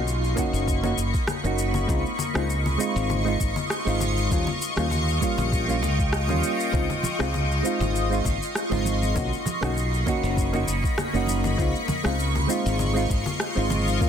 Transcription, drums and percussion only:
0.08 shaker
0.24 shaker
0.37 kick, low conga, shaker
0.54 shaker
0.68 kick, shaker
0.84 low conga, shaker
0.98 shaker
1.14 kick, shaker
1.27 cross-stick, low conga, shaker
1.45 shaker
1.58 shaker
1.74 low conga, shaker
1.89 kick, shaker
2.06 shaker
2.19 low conga, shaker
2.35 cross-stick, shaker
2.50 shaker
2.66 low conga, shaker
2.80 shaker
2.97 shaker
3.10 low conga, shaker
3.27 shaker
3.40 kick, shaker
3.56 low conga, shaker
3.70 cross-stick, shaker
3.87 shaker
4.00 low conga, shaker
4.17 shaker
4.31 kick, shaker
4.47 low conga, shaker
4.62 shaker
4.77 cross-stick, shaker
4.91 low conga, shaker
5.08 shaker
5.22 kick, shaker
5.38 low conga, shaker
5.52 kick, shaker
5.69 shaker
5.83 low conga, shaker
5.99 kick, shaker
6.13 cross-stick, shaker
6.29 low conga, shaker
6.43 shaker
6.60 shaker
6.74 kick, shaker
6.90 low conga, shaker
7.03 high conga, low conga, shaker
7.20 cross-stick, shaker
7.34 low conga, shaker
7.51 shaker
7.65 shaker
7.81 low conga, shaker
7.96 shaker
8.12 shaker
8.25 kick, low conga, shaker
8.43 shaker
8.55 cross-stick, shaker
8.72 low conga, shaker
8.85 high conga, shaker
9.03 high conga, shaker
9.16 kick, low conga, shaker
9.33 shaker
9.46 high conga, low conga, shaker
9.63 cross-stick, low conga, shaker
9.77 shaker
9.94 shaker
10.07 kick, low conga, shaker
10.24 shaker
10.37 kick, shaker
10.54 low conga, shaker
10.68 shaker
10.84 kick, shaker
10.98 cross-stick, low conga, shaker
11.15 shaker
11.27 high conga, shaker
11.44 high conga, low conga, shaker
11.59 kick, shaker
11.75 shaker
11.88 high conga, low conga, shaker
12.05 cross-stick, shaker
12.20 shaker
12.35 low conga, shaker
12.50 shaker
12.66 shaker
12.79 low conga, shaker
12.97 shaker
13.10 kick, shaker
13.26 low conga, shaker
13.40 cross-stick, shaker
13.57 shaker
13.70 high conga, low conga, shaker
13.87 high conga, shaker
14.01 kick, shaker

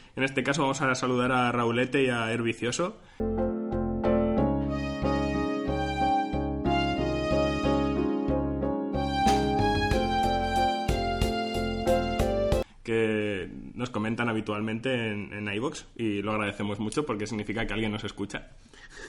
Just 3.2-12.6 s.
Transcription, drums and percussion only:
9.26 snare
9.43 high tom
9.59 mid tom
9.75 floor tom
9.91 kick, closed hi-hat
10.23 closed hi-hat
10.56 closed hi-hat
10.88 kick, closed hi-hat
11.21 kick, closed hi-hat
11.54 closed hi-hat
11.87 closed hi-hat
12.19 kick, closed hi-hat
12.52 kick, closed hi-hat

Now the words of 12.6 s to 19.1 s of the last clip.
que nos comentan habitualmente en, en iVoox, y lo agradecemos mucho porque significa que alguien nos escucha.